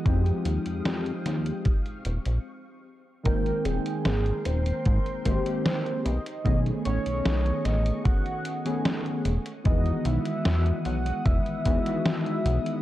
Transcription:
<<
  \new Staff \with { instrumentName = "String machine" } { \time 4/4 \key aes \major \tempo 4 = 75 << { <gis f'' ees'''>2 <c' f'' des'''>4 r4 | <bes' g'' c'''>2.~ <bes' g'' c'''>8 <a dis'' cis'''>8~ | <a dis'' cis'''>2.~ <a dis'' cis'''>8 <gis dis'''>8~ | <gis dis'''>1 | } \\ { g''2. r4 | r1 | r2. r8 fis''8~ | fis''1 | } >> }
  \new Staff \with { instrumentName = "Soft synth lead" } { \time 4/4 \key aes \major r1 | bes'8 aes'4 c''4. c''8 dis''8 | dis''8 cis''4 dis''8 fis''4. r8 | dis''8 e''4 fis''8 e''2 | }
  \new Staff \with { instrumentName = "Synth keys" } { \time 4/4 \key aes \major <f aes c' ees' g'>2 r2 | <ees aes bes c' g''>2~ <ees aes bes c' g''>8 <ees aes bes c' g'>16 <ees aes bes c' g'>8. r8 | <dis a b cis' gis'>2~ <dis a b cis' gis'>8. <dis a b cis' gis'>8. r8 | <dis e gis b fis'>2~ <dis e gis b fis'>8 <e gis b dis' fis'>16 <dis e gis b fis'>4~ <dis e gis b fis'>16 | }
  \new Staff \with { instrumentName = "Analog synth bass" } { \clef bass \time 4/4 \key aes \major f,16 r16 ees,16 f,16 f,16 r16 ees,16 r8. ees,,16 bes,,16 r4 | aes,,16 r16 ees,,16 r16 aes,,16 r16 ees,,16 r16 aes,16 r16 aes,,16 r8. b,,16 r16 | b,,16 r16 a,,16 b,,16 b,,16 r16 a,,16 r4. r16 e,,16 r16 | e,16 r16 b,,16 r16 e,16 r16 b,,16 r16 e,,16 r16 e,16 r8. b,,16 r16 | }
  \new DrumStaff \with { instrumentName = "Drums" } \drummode { \time 4/4 <hh bd>16 hh16 hh16 hh16 <hh sn>16 hh16 <hh sn>16 hh16 <hh bd>16 hh16 hh16 hh16 r4 | <hh bd>16 hh16 hh16 hh16 <hh sn>16 hh16 hh16 hh16 <hh bd>16 hh16 <hh bd>16 hh16 <hh sn>16 hh16 hh16 hh16 | <hh bd>16 hh16 hh16 hh16 <hh sn>16 hh16 <hh sn>16 hh16 <hh bd>16 hh16 hh16 hh16 <hh sn>16 hh16 hh16 hh16 | <hh bd>16 hh16 hh16 hh16 <hh sn>16 hh16 hh16 hh16 <hh bd>16 hh16 <hh bd>16 hh16 <hh sn>16 hh16 hh16 hh16 | }
>>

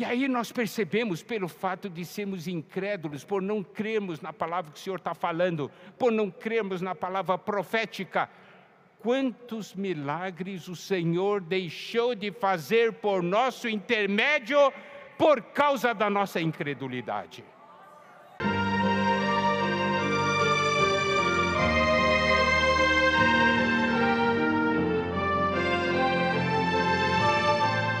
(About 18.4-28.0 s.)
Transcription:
<<
  \new Staff \with { instrumentName = "Violin section" } { \time 4/4 \key g \minor \tempo 4 = 76 bes''2 d'''2 | c'''2 bes''8 a''8 g''8 r8 | r4 f''8 g''8 a''2 | }
  \new Staff \with { instrumentName = "Viola section" } { \time 4/4 \key g \minor bes'8 c''8 d''8 c''8 bes'8 a'8 g'8 bes'8 | ees''4 c''2 bes'4 | a'8 d''8 c''4 a'8 c''8 d''8 c''8 | }
  \new Staff \with { instrumentName = "Violin section" } { \time 4/4 \key g \minor bes'2 d''2 | c''2 bes'8 a'8 g'8 r8 | r4 f'8 g'8 a'2 | }
  \new Staff \with { instrumentName = "Grand piano" } { \time 4/4 \key g \minor g,8 g8 bes'8 f'8 d8 g8 bes'8 f'8 | ees,8 g8 bes'8 ees'8 bes,8 g8 bes'8 ees'8 | f,8 g8 f'8 c'8 c8 g8 f'8 c'8 | }
  \new Staff \with { instrumentName = "Cello section" } { \clef bass \time 4/4 \key g \minor g,2. f,4 | ees,2. g,4 | f,2. a,4 | }
  \new Staff \with { instrumentName = "Double bass section" } { \clef bass \time 4/4 \key g \minor g,,2. f,,4 | ees,2. g,,4 | f,,2. a,,4 | }
>>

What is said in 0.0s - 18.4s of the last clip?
aí nós percebemos, pelo fato de sermos incrédulos, por não crermos na palavra que o Senhor está falando, por não crermos na palavra profética, quantos milagres o Senhor deixou de fazer por nosso intermédio por causa da nossa incredulidade.